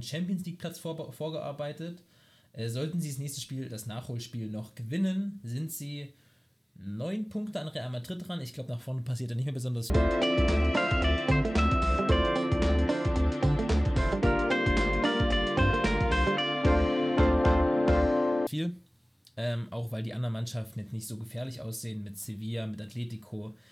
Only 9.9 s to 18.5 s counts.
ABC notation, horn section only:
X:1
M:4/4
L:1/16
Q:"Swing 16ths" 1/4=112
K:Dm
V:1 name="Horn section"
[EFc]2 z4 [EFc] z8 z | [EFc]2 z4 [EFc] z6 z [EFc] z | [FGB]2 z4 [FGB] z8 z | z2 [DFc]2 z2 [DFc]2 [DFc]2 z [DFc]2 z3 |]